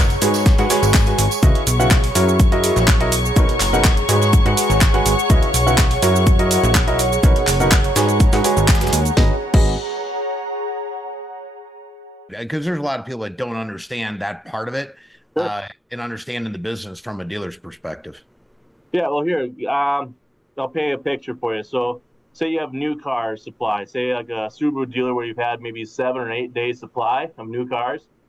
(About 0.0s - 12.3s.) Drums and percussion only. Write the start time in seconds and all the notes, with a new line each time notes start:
0.10 closed hi-hat, tambourine
0.22 open hi-hat, shaker
0.34 snare, tambourine, shaker
0.46 kick, snare, closed hi-hat, shaker
0.58 closed hi-hat, tambourine
0.70 snare, open hi-hat, shaker
0.83 closed hi-hat, tambourine, shaker
0.94 kick, snare, clap, closed hi-hat, tambourine, shaker
1.06 closed hi-hat, tambourine
1.19 open hi-hat, shaker
1.31 closed hi-hat, tambourine, shaker
1.43 kick, closed hi-hat, shaker
1.55 closed hi-hat
1.67 open hi-hat, shaker
1.80 shaker
1.91 kick, snare, clap, closed hi-hat, shaker
2.04 open hi-hat
2.15 open hi-hat, shaker
2.29 shaker
2.40 kick, closed hi-hat, shaker
2.52 closed hi-hat
2.64 open hi-hat, shaker
2.76 snare, closed hi-hat, shaker
2.87 kick, snare, clap, closed hi-hat, shaker
3.00 closed hi-hat
3.12 open hi-hat, shaker
3.25 shaker
3.36 kick, closed hi-hat, shaker
3.49 closed hi-hat
3.60 clap, open hi-hat, shaker
3.74 shaker
3.84 kick, snare, clap, closed hi-hat, shaker
3.97 closed hi-hat
4.09 open hi-hat, shaker
4.22 snare, shaker
4.33 kick, closed hi-hat, shaker
4.46 closed hi-hat
4.57 open hi-hat, shaker
4.70 closed hi-hat, shaker
4.81 kick, snare, clap, closed hi-hat, shaker
4.94 closed hi-hat
5.06 open hi-hat, shaker
5.19 shaker
5.30 kick, closed hi-hat, shaker
5.42 closed hi-hat
5.54 open hi-hat, shaker
5.67 shaker
5.78 kick, snare, clap, closed hi-hat, shaker
5.91 open hi-hat
6.02 open hi-hat, shaker
6.16 shaker
6.27 kick, closed hi-hat, shaker
6.39 closed hi-hat
6.51 open hi-hat, shaker
6.63 closed hi-hat, shaker
6.75 kick, snare, clap, closed hi-hat, shaker
6.88 closed hi-hat
6.99 open hi-hat, shaker
7.13 shaker
7.23 kick, closed hi-hat, shaker
7.36 closed hi-hat
7.47 clap, open hi-hat, shaker
7.60 closed hi-hat, shaker
7.71 kick, snare, clap, closed hi-hat, shaker
7.84 closed hi-hat
7.96 snare, open hi-hat, shaker
8.09 closed hi-hat, shaker
8.20 kick, closed hi-hat, shaker
8.33 snare, open hi-hat, shaker
8.44 open hi-hat, shaker
8.57 closed hi-hat, shaker
8.68 kick, snare, clap, closed hi-hat, shaker
8.75 snare, shaker
8.81 snare, closed hi-hat, shaker
8.87 snare, shaker
8.93 open hi-hat, shaker
9.05 closed hi-hat, shaker
9.17 kick, snare
9.54 kick, crash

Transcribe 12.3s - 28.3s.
because there's a lot of people that don't understand that part of it uh, and understanding the business from a dealer's perspective. Yeah, well, here, um, I'll paint a picture for you. So say you have new car supply, say like a Subaru dealer where you've had maybe seven or eight days supply of new cars.